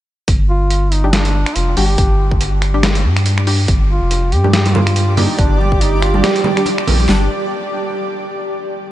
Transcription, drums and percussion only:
0.28 kick loud
0.28 closed hi-hat medium
0.70 closed hi-hat medium
0.92 closed hi-hat medium
1.13 snare loud
1.13 closed hi-hat medium
1.25 closed hi-hat medium
1.46 finger snap medium
1.46 closed hi-hat medium
1.56 closed hi-hat medium
1.77 open hi-hat loud
1.98 kick loud
1.98 closed hi-hat medium
2.31 kick medium
2.41 closed hi-hat medium
2.62 finger snap medium
2.62 closed hi-hat medium
2.83 finger snap medium
2.83 snare loud
2.83 closed hi-hat medium
2.95 closed hi-hat medium
3.17 finger snap medium
3.17 closed hi-hat medium
3.26 closed hi-hat medium
3.38 finger snap medium
3.47 open hi-hat loud
3.68 kick loud
3.68 closed hi-hat medium
4.11 closed hi-hat medium
4.32 closed hi-hat medium
4.44 high conga medium
4.53 snare loud
4.53 closed hi-hat medium
4.66 closed hi-hat medium
4.66 high conga medium
4.75 muted conga medium
4.75 low conga medium
4.87 finger snap medium
4.87 closed hi-hat medium
4.96 closed hi-hat medium
5.17 open hi-hat medium
5.17 low conga loud
5.39 kick loud
5.39 closed hi-hat medium
5.61 muted conga soft
5.72 kick medium
5.81 closed hi-hat medium
6.02 finger snap medium
6.02 closed hi-hat medium
6.14 high conga medium
6.24 finger snap medium
6.24 snare loud
6.24 closed hi-hat medium
6.36 closed hi-hat medium
6.44 high conga loud
6.44 low conga medium
6.57 finger snap medium
6.57 closed hi-hat medium
6.66 closed hi-hat medium
6.66 muted conga medium
6.78 finger snap medium
6.87 open hi-hat medium
6.87 low conga medium
7.00 muted conga medium
7.09 snare loud

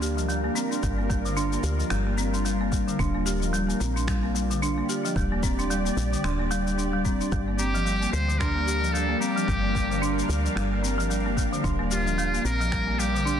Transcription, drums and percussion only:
0.02 shaker medium
0.18 shaker soft
0.29 shaker soft
0.56 shaker medium
0.72 shaker soft
0.83 kick loud
0.83 shaker soft
1.10 kick loud
1.10 shaker medium
1.26 shaker soft
1.37 shaker soft
1.53 shaker soft
1.64 shaker medium
1.80 shaker soft
1.90 finger snap medium
1.90 shaker soft
2.18 shaker medium
2.34 shaker soft
2.46 shaker soft
2.72 kick medium
2.72 shaker medium
2.88 shaker soft
2.99 kick loud
2.99 shaker soft
3.27 shaker medium
3.42 shaker soft
3.54 shaker soft
3.70 shaker soft
3.81 shaker medium
3.97 shaker soft
4.08 finger snap medium
4.08 kick loud
4.08 shaker soft
4.36 shaker medium
4.51 shaker soft
4.63 shaker soft
4.90 shaker medium
5.05 shaker soft
5.16 kick loud
5.16 shaker soft
5.43 kick loud
5.43 shaker medium
5.59 shaker soft
5.71 shaker soft
5.86 shaker soft
5.98 shaker medium
6.13 shaker soft
6.24 finger snap medium
6.24 shaker soft
6.52 shaker medium
6.67 shaker soft
6.79 shaker soft
7.05 kick medium
7.05 shaker medium
7.21 shaker soft
7.32 kick loud
7.32 shaker soft
7.59 shaker medium
7.75 shaker soft
7.87 shaker soft
8.02 shaker soft
8.14 shaker medium
8.30 shaker soft
8.40 finger snap medium
8.40 kick loud
8.40 shaker soft
8.68 shaker medium
8.84 shaker soft
8.95 shaker soft
9.22 shaker medium
9.38 shaker soft
9.48 kick loud
9.48 shaker soft
9.75 kick medium
9.75 shaker medium
9.92 shaker soft
10.03 shaker soft
10.19 shaker soft
10.30 shaker medium
10.46 shaker soft
10.57 finger snap medium
10.57 shaker soft
10.85 shaker medium
11.00 shaker soft
11.11 shaker soft
11.37 kick medium
11.37 shaker medium
11.53 shaker soft
11.64 kick loud
11.64 shaker soft
11.91 shaker medium
12.07 shaker soft
12.19 shaker soft
12.34 shaker soft
12.46 shaker medium
12.61 shaker soft
12.72 finger snap medium
12.72 kick loud
12.72 shaker soft
13.00 shaker medium
13.16 shaker soft
13.27 shaker soft

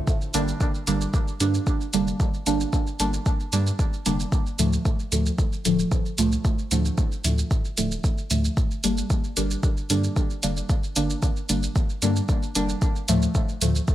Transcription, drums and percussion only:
0.07 kick loud
0.07 shaker soft
0.21 shaker soft
0.34 closed hi-hat medium
0.34 shaker medium
0.48 shaker soft
0.61 kick loud
0.61 shaker soft
0.75 shaker soft
0.87 closed hi-hat medium
0.87 shaker medium
1.01 shaker soft
1.14 kick loud
1.14 shaker soft
1.28 shaker soft
1.40 closed hi-hat medium
1.40 shaker medium
1.54 shaker soft
1.67 kick loud
1.67 shaker soft
1.81 shaker soft
1.94 closed hi-hat medium
1.94 shaker medium
2.07 shaker soft
2.20 kick loud
2.20 shaker soft
2.34 shaker soft
2.47 closed hi-hat medium
2.47 shaker medium
2.60 shaker soft
2.73 kick loud
2.73 shaker soft
2.87 shaker soft
3.00 closed hi-hat medium
3.00 shaker medium
3.14 shaker soft
3.26 kick loud
3.26 shaker soft
3.40 shaker soft
3.53 closed hi-hat medium
3.53 shaker medium
3.67 shaker soft
3.79 kick loud
3.79 shaker soft
3.93 shaker soft
4.06 closed hi-hat medium
4.06 shaker medium
4.20 shaker soft
4.32 kick loud
4.32 shaker soft
4.46 shaker soft
4.59 closed hi-hat medium
4.59 shaker medium
4.73 shaker soft
4.85 kick loud
4.85 shaker soft
5.00 shaker soft
5.12 closed hi-hat medium
5.12 shaker medium
5.26 shaker soft
5.38 kick loud
5.38 shaker soft
5.53 shaker soft
5.65 closed hi-hat medium
5.65 shaker medium
5.79 shaker soft
5.92 kick loud
5.92 shaker soft
6.06 shaker soft
6.18 closed hi-hat medium
6.18 shaker medium
6.32 shaker soft
6.45 kick loud
6.45 shaker soft
6.59 shaker soft
6.71 closed hi-hat medium
6.71 shaker medium
6.85 shaker soft
6.98 kick loud
6.98 shaker soft
7.12 shaker soft
7.24 closed hi-hat medium
7.24 shaker medium
7.38 shaker soft
7.51 kick loud
7.51 shaker soft
7.65 shaker soft
7.78 closed hi-hat medium
7.78 shaker medium
7.91 shaker soft
8.04 kick loud
8.04 shaker soft
8.18 shaker soft
8.31 closed hi-hat medium
8.31 shaker medium
8.45 shaker soft
8.57 kick loud
8.57 shaker soft
8.71 shaker soft
8.84 closed hi-hat medium
8.84 shaker medium
8.98 shaker soft
9.10 kick loud
9.10 shaker soft
9.24 shaker soft
9.37 closed hi-hat medium
9.37 shaker medium
9.51 shaker soft
9.63 kick loud
9.63 shaker soft
9.77 shaker soft
9.90 closed hi-hat medium
9.90 shaker medium
10.04 shaker soft
10.16 kick loud
10.16 shaker soft
10.30 shaker soft
10.43 closed hi-hat medium
10.43 shaker medium
10.57 shaker soft
10.70 kick loud
10.70 shaker soft
10.84 shaker soft
10.96 closed hi-hat medium
10.96 shaker medium
11.10 shaker soft
11.23 kick loud
11.23 shaker soft
11.37 shaker soft
11.49 closed hi-hat medium
11.49 shaker medium
11.63 shaker soft
11.76 kick loud
11.76 shaker soft
11.90 shaker soft
12.02 closed hi-hat medium
12.02 shaker medium
12.16 shaker soft
12.29 kick loud
12.29 shaker soft
12.43 shaker soft
12.55 closed hi-hat medium
12.55 shaker medium
12.69 shaker soft
12.82 kick loud
12.82 shaker soft
12.96 shaker soft
13.08 closed hi-hat medium
13.08 shaker medium
13.22 shaker soft
13.35 kick loud
13.35 shaker soft
13.49 shaker soft
13.62 closed hi-hat medium
13.62 shaker medium
13.75 shaker soft
13.88 kick loud
13.88 shaker soft

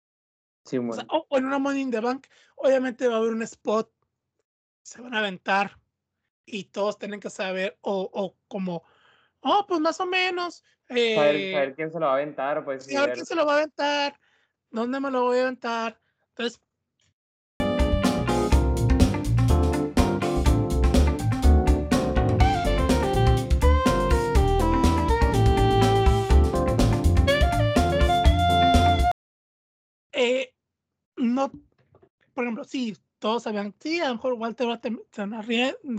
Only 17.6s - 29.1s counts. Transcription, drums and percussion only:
17.80 kick medium
17.80 closed hi-hat medium
18.04 snare medium
18.04 closed hi-hat medium
18.29 snare soft
18.29 open hi-hat medium
18.52 kick loud
18.52 closed hi-hat medium
18.77 closed hi-hat medium
18.90 kick medium
19.00 snare loud
19.00 closed hi-hat medium
19.25 closed hi-hat medium
19.37 snare soft
19.48 closed hi-hat medium
19.62 snare soft
19.73 closed hi-hat medium
19.97 snare loud
19.97 closed hi-hat medium
20.22 snare soft
20.22 open hi-hat medium
20.46 kick loud
20.46 closed hi-hat medium
20.70 closed hi-hat medium
20.84 kick medium
20.84 snare soft
20.94 snare loud
20.94 closed hi-hat medium
21.19 closed hi-hat medium
21.31 snare soft
21.42 closed hi-hat medium
21.67 kick medium
21.67 closed hi-hat medium
21.92 snare loud
21.92 closed hi-hat medium
22.16 kick medium
22.29 floor tom medium
22.40 kick loud
22.40 crash loud
22.53 closed hi-hat soft
22.65 closed hi-hat medium
22.78 closed hi-hat soft
22.89 snare loud
22.89 closed hi-hat medium
23.03 snare soft
23.03 closed hi-hat soft
23.14 closed hi-hat medium
23.27 kick medium
23.27 closed hi-hat soft
23.37 closed hi-hat medium
23.50 kick medium
23.50 closed hi-hat soft
23.61 closed hi-hat medium
23.86 snare medium
23.86 closed hi-hat medium
24.00 closed hi-hat soft
24.10 kick medium
24.10 open hi-hat medium
24.24 closed hi-hat soft
24.35 kick loud
24.35 closed hi-hat medium
24.48 closed hi-hat soft
24.60 closed hi-hat medium
24.84 snare loud
24.84 closed hi-hat medium
24.97 closed hi-hat soft
25.08 kick medium
25.08 closed hi-hat medium
25.22 kick medium
25.22 closed hi-hat soft
25.34 closed hi-hat medium
25.46 kick medium
25.46 closed hi-hat soft
25.57 closed hi-hat medium
25.71 closed hi-hat soft
25.82 snare medium
25.82 closed hi-hat medium
25.95 closed hi-hat soft
26.06 kick medium
26.06 open hi-hat medium
26.30 kick loud
26.30 closed hi-hat medium
26.44 snare soft
26.44 closed hi-hat soft
26.55 closed hi-hat medium
26.68 closed hi-hat soft
26.79 snare loud
26.79 closed hi-hat medium
26.93 snare soft
26.93 closed hi-hat soft
27.04 closed hi-hat medium
27.17 kick medium
27.17 closed hi-hat soft
27.28 closed hi-hat medium
27.41 kick medium
27.41 closed hi-hat soft
27.52 closed hi-hat medium
27.76 snare medium
27.76 closed hi-hat medium
27.90 closed hi-hat soft
28.01 kick medium
28.01 open hi-hat medium
28.15 closed hi-hat soft
28.25 kick loud
28.25 closed hi-hat medium
28.39 closed hi-hat soft
28.50 closed hi-hat medium
28.74 snare loud
28.74 closed hi-hat medium
28.88 closed hi-hat soft
28.99 kick medium
28.99 closed hi-hat medium

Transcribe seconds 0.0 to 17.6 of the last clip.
Sí, O, bueno. sea, o- o en una Money in the Bank, obviamente va a haber un spot, se van a aventar y todos tienen que saber o, o como, oh, pues más o menos, eh, saber, saber quién se lo va a aventar, pues. ver ver- quién se lo va a aventar, dónde me lo voy a aventar. Entonces,